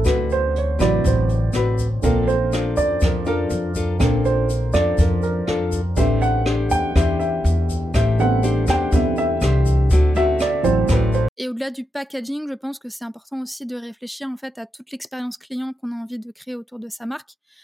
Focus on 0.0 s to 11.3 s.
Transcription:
Already playing: C3 E3 F#3 B3 C4 E4 A4 B4
0.05 D2 D3 C4 F#4 B4, kick, cross-stick, closed hi-hat, shaker
0.30 C5, closed hi-hat, shaker
0.56 C#5, closed hi-hat
0.79 A1 C3 E3 F#3 C4 F#4 B4 D5, kick, cross-stick, closed hi-hat, shaker
1.04 A1 A2 C5, kick, closed hi-hat, shaker
1.29 closed hi-hat, shaker
1.53 A1 C4 F#4 B4, cross-stick, closed hi-hat, shaker
1.79 kick, closed hi-hat, shaker
2.02 A#1 D3 A#3 C4 D4 F4 A4 A#4, kick, closed hi-hat, shaker
2.28 C5, closed hi-hat, shaker
2.52 D4 F4 A4, cross-stick, closed hi-hat, shaker
2.77 F2 D5, kick, closed hi-hat, shaker
3.01 F2 F3 A#4, kick, cross-stick, closed hi-hat, shaker
3.25 D4 F4 A4 A#4, closed hi-hat, shaker
3.50 F2, closed hi-hat, shaker
3.75 D4 F4 A4, kick, closed hi-hat, shaker
3.99 A#1 D3 A#3 C4 D4 F4 A4 A#4, kick, cross-stick, closed hi-hat, shaker
4.25 C5, closed hi-hat, shaker
4.49 closed hi-hat, shaker
4.73 F2 D4 F4 A4 D5, kick, cross-stick, closed hi-hat, shaker
4.98 F2 F3 A#4, kick, closed hi-hat, shaker
5.22 A#4, closed hi-hat, shaker
5.47 F2 D4 F4 A4, cross-stick, closed hi-hat
5.72 kick, closed hi-hat, shaker
5.96 A1 D3 G3 A3 C4 D4 G4 B4 C5 E5, kick, closed hi-hat, shaker
6.22 F#5, closed hi-hat, shaker
6.46 D4 G4 C5, cross-stick, closed hi-hat
6.70 E2 G5, kick, closed hi-hat, shaker
6.95 E2 E3 D4 G4 C5 E5, kick, cross-stick, closed hi-hat, shaker
7.20 E5, closed hi-hat, shaker
7.44 E2, closed hi-hat, shaker
7.69 kick, closed hi-hat, shaker
7.94 A1 A3 D4 G4 C5 E5, kick, cross-stick, closed hi-hat, shaker
8.18 D3 G3 B3 C4 F#5, closed hi-hat, shaker
8.43 D4 G4 C5, closed hi-hat, shaker
8.67 E2 D4 G4 C5 G5, kick, cross-stick, closed hi-hat, shaker
8.92 E2 D3 E3 G3 B3 C4 E5, kick, closed hi-hat, shaker
9.16 E5, closed hi-hat, shaker
9.41 C2 D4 G4 C5, cross-stick, closed hi-hat, shaker
9.66 kick, closed hi-hat, shaker
9.90 D2 D3 A3 C4 F#4, kick, closed hi-hat, shaker
10.15 A3 C4 F#4 E5, closed hi-hat, shaker
10.39 D5, cross-stick, closed hi-hat, shaker
10.63 A1 E3 F#3 C4 C5, kick, closed hi-hat, shaker
10.88 A1 A2 A3 C4 F#4 B4, kick, cross-stick, closed hi-hat, shaker
11.13 C5, closed hi-hat, shaker

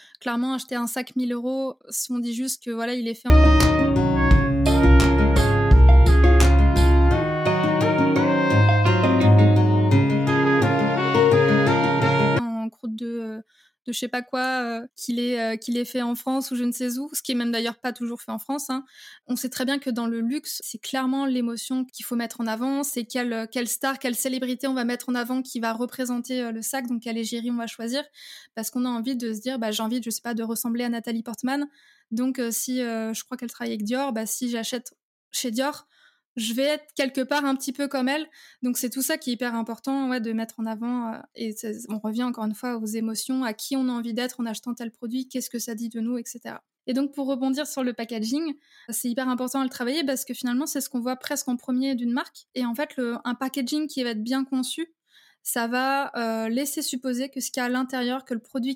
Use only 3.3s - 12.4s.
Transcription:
Already playing: C#2 D#3 F#3 C#4 D#4 D#5
3.44 D#4 D#5
3.61 D#2 D#3, clap
3.79 C#4
3.96 C2 F#3
4.15 C#5
4.31 C#2 C#3, kick
4.66 F3 A#4 D#5, tambourine
4.83 C2 F4
5.01 C#2 C#3, clap
5.18 G#3
5.36 G#1 F3 G#4 C#5, tambourine
5.71 C2 A#4, kick
5.89 F5
6.06 C#2 F3 G#4, tambourine
6.24 F4 C#5
6.41 C#3 F4, clap
6.58 G#3
6.76 C#2 F3, tambourine
7.11 D#3 F#4
7.45 F#3 D#5
7.63 D#4
7.81 D#3 A#4
7.98 C#4
8.16 F#3 C5 C#5
8.50 G#2
8.69 F5
8.85 F#3 F4
9.03 C4 D#5
9.20 G#2 D#4
9.38 G#3 D#4
9.56 F#3
9.91 C#3 C#4 A#4 F5
10.10 G#3
10.27 F3 G#4
10.45 G#4
10.62 C#3 F4
10.79 G#3
10.97 F#4
11.14 A#4
11.31 C#3 G#4
11.48 G#3
11.66 F3 A#4
11.84 F4
12.02 C#3 A#4
12.19 G#3

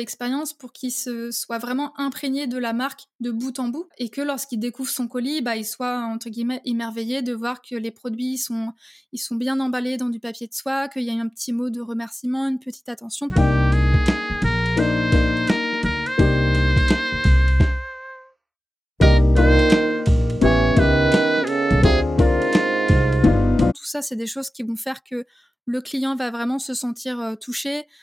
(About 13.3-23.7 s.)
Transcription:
13.32 A#3 F#4
13.36 C2 D4 D#4 G4 G5, kick, ride
13.72 G#4, snare, ride
13.94 kick
14.06 snare, hi-hat pedal, ride
14.30 muted upright bass stroke
14.42 A#1 A#4, ride
14.66 ride
14.76 A#3 D4 D#4 A#4 C5, ride
15.12 A#3 D4 D#4 A#4, kick, snare, ride
15.37 ride
15.47 A#4, snare, hi-hat pedal, ride
15.73 snare
15.83 D2 A#4, ride
16.06 C5, ride
16.18 C2 A#3 D4 D#4 G4, kick, ride
16.55 snare, ride
16.76 kick, ride
16.88 snare, hi-hat pedal, ride
17.12 muted upright bass stroke
17.24 C2, kick, ride
17.48 ride
17.60 kick, snare
19.00 C2 D#3 A#3 D4 D#4 G4 A#4, kick, ride
19.36 D#3 A#3 D4 D#4 F4 C5, snare, ride
19.59 ride
19.70 snare, hi-hat pedal, ride
20.06 A#1, kick, ride
20.30 ride
20.41 A1 E3 B3 C#4 E4 G4 C#5, ride
20.76 C#2 D#3 B3 C#4 G4 B4 E5, kick, ride
21.12 snare, hi-hat pedal, ride
21.37 snare
21.43 B2 G#4
21.47 C#3 A4, ride
21.70 B1, ride
21.83 D2 C3 C4 D4 F4 G#4, kick, ride
22.18 G#2 C4 D4 F4 A#4, kick, snare, ride
22.42 ride
22.53 snare, hi-hat pedal, ride
22.88 C2, kick, ride
23.12 ride
23.23 G1 B3 D4 D#4 F4, ride
23.59 B1 B3 D4 D#4 F4, ride

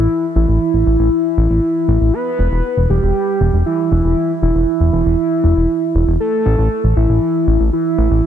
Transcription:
Already playing: E4
0.35 A1 E4
0.48 A1
0.74 A1
0.86 A1
0.99 A1
1.37 A1
1.50 A1
1.88 A1
2.01 A1
2.13 B4
2.39 E1
2.51 E1
2.77 E1
2.90 E1 G4
3.02 E1
3.40 E1
3.53 E1
3.66 E4
3.91 E1
4.04 E1
4.42 E1 E4
4.55 E1
4.80 E1
4.93 E1
5.06 E1
5.44 E1
5.56 E1
5.95 E1
6.07 E1
6.20 A4
6.46 A1
6.58 A1
6.84 A1
6.96 A1 E4
7.09 A1
7.47 A1
7.60 A1
7.73 E4
7.98 A1
8.11 A1

